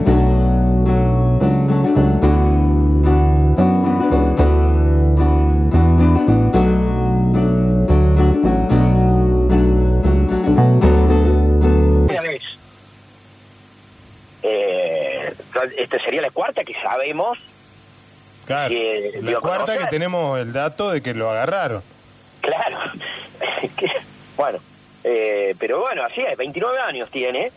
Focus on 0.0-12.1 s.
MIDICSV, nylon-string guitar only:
0, 0, Header, 1, 2, 480
1, 0, Start_track
1, 0, Key_signature, 2, "major"
1, 0, Tempo, 538117
1, 62, Time_signature, 4, 2, 24, 8
1, 10779, End_track
2, 0, Start_track
2, 0, Title_t, "Nylon-string guitar"
2, 0, Program_c, 0, 24
2, 47, Note_on_c, 0, 47, 71
2, 57, Note_on_c, 0, 54, 85
2, 57, Note_on_c, 0, 57, 89
2, 66, Note_on_c, 0, 62, 88
2, 73, Note_on_c, 0, 66, 86
2, 763, Note_off_c, 0, 54, 0
2, 767, Note_on_c, 0, 54, 61
2, 776, Note_off_c, 0, 47, 0
2, 777, Note_off_c, 0, 57, 0
2, 780, Note_on_c, 0, 57, 56
2, 781, Note_off_c, 0, 62, 0
2, 784, Note_on_c, 0, 62, 58
2, 790, Note_off_c, 0, 66, 0
2, 794, Note_on_c, 0, 66, 65
2, 1245, Note_off_c, 0, 54, 0
2, 1249, Note_on_c, 0, 54, 52
2, 1254, Note_off_c, 0, 57, 0
2, 1258, Note_on_c, 0, 57, 59
2, 1265, Note_off_c, 0, 62, 0
2, 1269, Note_on_c, 0, 62, 59
2, 1271, Note_off_c, 0, 66, 0
2, 1274, Note_on_c, 0, 66, 65
2, 1487, Note_off_c, 0, 54, 0
2, 1497, Note_on_c, 0, 54, 60
2, 1498, Note_off_c, 0, 57, 0
2, 1507, Note_off_c, 0, 62, 0
2, 1509, Note_on_c, 0, 57, 58
2, 1510, Note_off_c, 0, 66, 0
2, 1517, Note_on_c, 0, 62, 66
2, 1523, Note_on_c, 0, 66, 60
2, 1632, Note_off_c, 0, 66, 0
2, 1643, Note_on_c, 0, 66, 42
2, 1645, Note_off_c, 0, 54, 0
2, 1645, Note_off_c, 0, 62, 0
2, 1651, Note_off_c, 0, 57, 0
2, 1655, Note_on_c, 0, 62, 49
2, 1670, Note_on_c, 0, 57, 39
2, 1728, Note_off_c, 0, 57, 0
2, 1732, Note_on_c, 0, 54, 47
2, 1735, Note_off_c, 0, 62, 0
2, 1739, Note_on_c, 0, 57, 59
2, 1742, Note_off_c, 0, 66, 0
2, 1746, Note_on_c, 0, 62, 59
2, 1754, Note_on_c, 0, 66, 59
2, 1976, Note_off_c, 0, 62, 0
2, 1976, Note_on_c, 0, 50, 74
2, 1977, Note_off_c, 0, 54, 0
2, 1981, Note_on_c, 0, 52, 78
2, 1982, Note_off_c, 0, 57, 0
2, 1983, Note_off_c, 0, 66, 0
2, 1987, Note_on_c, 0, 62, 93
2, 1990, Note_on_c, 0, 59, 87
2, 1994, Note_on_c, 0, 66, 88
2, 2693, Note_off_c, 0, 52, 0
2, 2704, Note_on_c, 0, 52, 48
2, 2714, Note_off_c, 0, 59, 0
2, 2717, Note_on_c, 0, 59, 58
2, 2720, Note_off_c, 0, 62, 0
2, 2724, Note_on_c, 0, 62, 61
2, 2730, Note_off_c, 0, 66, 0
2, 2731, Note_off_c, 0, 50, 0
2, 2734, Note_on_c, 0, 66, 74
2, 3167, Note_off_c, 0, 52, 0
2, 3178, Note_on_c, 0, 52, 54
2, 3181, Note_off_c, 0, 59, 0
2, 3184, Note_on_c, 0, 59, 62
2, 3190, Note_off_c, 0, 62, 0
2, 3193, Note_on_c, 0, 62, 63
2, 3202, Note_off_c, 0, 66, 0
2, 3206, Note_on_c, 0, 66, 70
2, 3407, Note_off_c, 0, 52, 0
2, 3418, Note_on_c, 0, 52, 57
2, 3420, Note_off_c, 0, 59, 0
2, 3431, Note_off_c, 0, 62, 0
2, 3431, Note_on_c, 0, 59, 59
2, 3434, Note_off_c, 0, 66, 0
2, 3441, Note_on_c, 0, 62, 56
2, 3445, Note_on_c, 0, 66, 67
2, 3558, Note_off_c, 0, 66, 0
2, 3567, Note_off_c, 0, 52, 0
2, 3569, Note_on_c, 0, 66, 56
2, 3574, Note_off_c, 0, 59, 0
2, 3574, Note_off_c, 0, 62, 0
2, 3584, Note_on_c, 0, 62, 44
2, 3593, Note_on_c, 0, 59, 45
2, 3651, Note_off_c, 0, 59, 0
2, 3651, Note_on_c, 0, 52, 59
2, 3659, Note_off_c, 0, 62, 0
2, 3662, Note_on_c, 0, 59, 58
2, 3667, Note_off_c, 0, 66, 0
2, 3670, Note_on_c, 0, 62, 57
2, 3678, Note_on_c, 0, 66, 67
2, 3893, Note_off_c, 0, 52, 0
2, 3894, Note_off_c, 0, 59, 0
2, 3896, Note_on_c, 0, 50, 83
2, 3900, Note_off_c, 0, 62, 0
2, 3904, Note_on_c, 0, 52, 84
2, 3904, Note_on_c, 0, 59, 85
2, 3905, Note_off_c, 0, 66, 0
2, 3910, Note_on_c, 0, 62, 83
2, 3915, Note_on_c, 0, 66, 88
2, 4601, Note_off_c, 0, 52, 0
2, 4611, Note_on_c, 0, 52, 56
2, 4621, Note_off_c, 0, 59, 0
2, 4625, Note_on_c, 0, 59, 59
2, 4632, Note_off_c, 0, 62, 0
2, 4635, Note_on_c, 0, 62, 61
2, 4638, Note_off_c, 0, 50, 0
2, 4638, Note_off_c, 0, 66, 0
2, 4644, Note_on_c, 0, 66, 65
2, 5084, Note_off_c, 0, 52, 0
2, 5095, Note_on_c, 0, 52, 57
2, 5103, Note_off_c, 0, 59, 0
2, 5106, Note_on_c, 0, 59, 60
2, 5115, Note_off_c, 0, 62, 0
2, 5119, Note_on_c, 0, 62, 67
2, 5121, Note_off_c, 0, 66, 0
2, 5125, Note_on_c, 0, 66, 69
2, 5323, Note_off_c, 0, 52, 0
2, 5333, Note_on_c, 0, 52, 65
2, 5336, Note_off_c, 0, 59, 0
2, 5345, Note_off_c, 0, 62, 0
2, 5347, Note_on_c, 0, 59, 63
2, 5352, Note_off_c, 0, 66, 0
2, 5356, Note_on_c, 0, 62, 71
2, 5362, Note_on_c, 0, 66, 64
2, 5480, Note_off_c, 0, 66, 0
2, 5487, Note_off_c, 0, 52, 0
2, 5490, Note_on_c, 0, 66, 57
2, 5494, Note_off_c, 0, 59, 0
2, 5495, Note_off_c, 0, 62, 0
2, 5505, Note_on_c, 0, 62, 43
2, 5520, Note_on_c, 0, 59, 38
2, 5584, Note_off_c, 0, 59, 0
2, 5586, Note_on_c, 0, 52, 55
2, 5589, Note_off_c, 0, 66, 0
2, 5592, Note_off_c, 0, 62, 0
2, 5595, Note_on_c, 0, 59, 57
2, 5603, Note_on_c, 0, 62, 61
2, 5611, Note_on_c, 0, 66, 57
2, 5826, Note_on_c, 0, 47, 72
2, 5829, Note_off_c, 0, 52, 0
2, 5830, Note_off_c, 0, 59, 0
2, 5830, Note_off_c, 0, 62, 0
2, 5833, Note_off_c, 0, 66, 0
2, 5833, Note_on_c, 0, 54, 86
2, 5834, Note_on_c, 0, 57, 80
2, 5841, Note_on_c, 0, 62, 87
2, 5844, Note_on_c, 0, 66, 83
2, 6539, Note_off_c, 0, 54, 0
2, 6543, Note_on_c, 0, 54, 57
2, 6550, Note_off_c, 0, 47, 0
2, 6550, Note_off_c, 0, 57, 0
2, 6553, Note_on_c, 0, 57, 59
2, 6557, Note_off_c, 0, 62, 0
2, 6560, Note_on_c, 0, 62, 64
2, 6567, Note_off_c, 0, 66, 0
2, 6571, Note_on_c, 0, 66, 69
2, 7026, Note_off_c, 0, 54, 0
2, 7029, Note_on_c, 0, 54, 63
2, 7036, Note_off_c, 0, 57, 0
2, 7039, Note_on_c, 0, 57, 67
2, 7044, Note_off_c, 0, 62, 0
2, 7047, Note_on_c, 0, 62, 62
2, 7050, Note_off_c, 0, 66, 0
2, 7054, Note_on_c, 0, 66, 63
2, 7271, Note_off_c, 0, 54, 0
2, 7276, Note_off_c, 0, 57, 0
2, 7280, Note_off_c, 0, 62, 0
2, 7280, Note_on_c, 0, 54, 61
2, 7283, Note_off_c, 0, 66, 0
2, 7291, Note_on_c, 0, 57, 68
2, 7299, Note_on_c, 0, 62, 64
2, 7308, Note_on_c, 0, 66, 60
2, 7406, Note_off_c, 0, 66, 0
2, 7417, Note_on_c, 0, 66, 50
2, 7420, Note_off_c, 0, 54, 0
2, 7425, Note_off_c, 0, 62, 0
2, 7426, Note_off_c, 0, 57, 0
2, 7435, Note_on_c, 0, 62, 50
2, 7448, Note_on_c, 0, 57, 41
2, 7512, Note_on_c, 0, 54, 58
2, 7513, Note_off_c, 0, 66, 0
2, 7517, Note_off_c, 0, 57, 0
2, 7522, Note_off_c, 0, 62, 0
2, 7528, Note_on_c, 0, 57, 51
2, 7536, Note_on_c, 0, 62, 59
2, 7541, Note_on_c, 0, 66, 68
2, 7745, Note_off_c, 0, 54, 0
2, 7748, Note_on_c, 0, 47, 82
2, 7749, Note_off_c, 0, 57, 0
2, 7755, Note_on_c, 0, 54, 85
2, 7758, Note_off_c, 0, 62, 0
2, 7758, Note_off_c, 0, 66, 0
2, 7760, Note_on_c, 0, 57, 72
2, 7768, Note_on_c, 0, 62, 82
2, 7769, Note_on_c, 0, 66, 89
2, 8463, Note_off_c, 0, 54, 0
2, 8466, Note_on_c, 0, 54, 62
2, 8468, Note_off_c, 0, 47, 0
2, 8471, Note_off_c, 0, 57, 0
2, 8475, Note_on_c, 0, 57, 59
2, 8480, Note_off_c, 0, 62, 0
2, 8484, Note_on_c, 0, 62, 58
2, 8488, Note_off_c, 0, 66, 0
2, 8492, Note_on_c, 0, 66, 60
2, 8942, Note_off_c, 0, 54, 0
2, 8945, Note_on_c, 0, 54, 60
2, 8952, Note_off_c, 0, 57, 0
2, 8956, Note_on_c, 0, 57, 62
2, 8958, Note_off_c, 0, 62, 0
2, 8961, Note_on_c, 0, 62, 58
2, 8968, Note_off_c, 0, 66, 0
2, 8972, Note_on_c, 0, 66, 67
2, 9162, Note_off_c, 0, 54, 0
2, 9172, Note_on_c, 0, 54, 57
2, 9175, Note_off_c, 0, 57, 0
2, 9181, Note_off_c, 0, 62, 0
2, 9186, Note_on_c, 0, 57, 57
2, 9191, Note_on_c, 0, 62, 67
2, 9195, Note_off_c, 0, 66, 0
2, 9206, Note_on_c, 0, 66, 63
2, 9298, Note_off_c, 0, 66, 0
2, 9309, Note_on_c, 0, 66, 53
2, 9317, Note_off_c, 0, 62, 0
2, 9323, Note_off_c, 0, 54, 0
2, 9325, Note_off_c, 0, 57, 0
2, 9327, Note_on_c, 0, 62, 46
2, 9335, Note_on_c, 0, 57, 38
2, 9405, Note_off_c, 0, 57, 0
2, 9408, Note_on_c, 0, 54, 63
2, 9413, Note_off_c, 0, 62, 0
2, 9415, Note_off_c, 0, 66, 0
2, 9415, Note_on_c, 0, 57, 52
2, 9424, Note_on_c, 0, 62, 57
2, 9431, Note_on_c, 0, 66, 70
2, 9639, Note_off_c, 0, 54, 0
2, 9643, Note_on_c, 0, 50, 91
2, 9646, Note_off_c, 0, 66, 0
2, 9650, Note_on_c, 0, 54, 81
2, 9653, Note_off_c, 0, 57, 0
2, 9653, Note_off_c, 0, 62, 0
2, 9656, Note_on_c, 0, 66, 94
2, 9657, Note_on_c, 0, 59, 86
2, 9662, Note_on_c, 0, 69, 84
2, 9865, Note_off_c, 0, 54, 0
2, 9875, Note_on_c, 0, 54, 59
2, 9876, Note_off_c, 0, 59, 0
2, 9883, Note_off_c, 0, 66, 0
2, 9887, Note_on_c, 0, 59, 64
2, 9891, Note_off_c, 0, 69, 0
2, 9893, Note_off_c, 0, 50, 0
2, 9894, Note_on_c, 0, 66, 66
2, 9901, Note_on_c, 0, 69, 76
2, 10024, Note_off_c, 0, 69, 0
2, 10033, Note_off_c, 0, 54, 0
2, 10034, Note_on_c, 0, 69, 46
2, 10038, Note_off_c, 0, 59, 0
2, 10039, Note_off_c, 0, 66, 0
2, 10050, Note_on_c, 0, 66, 50
2, 10060, Note_on_c, 0, 59, 43
2, 10358, Note_on_c, 0, 54, 59
2, 10361, Note_off_c, 0, 59, 0
2, 10368, Note_off_c, 0, 66, 0
2, 10372, Note_on_c, 0, 59, 65
2, 10375, Note_off_c, 0, 69, 0
2, 10379, Note_on_c, 0, 66, 63
2, 10386, Note_on_c, 0, 69, 75
2, 10779, Note_off_c, 0, 54, 0
2, 10779, Note_off_c, 0, 59, 0
2, 10779, Note_off_c, 0, 66, 0
2, 10779, Note_off_c, 0, 69, 0
2, 10779, End_track
0, 0, End_of_file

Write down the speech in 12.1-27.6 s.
una vez. Eh, esta sería la cuarta que sabemos. Claro. que La cuarta que tenemos el dato de que lo agarraron. Claro. Bueno, eh, pero bueno, así es, 29 años tiene.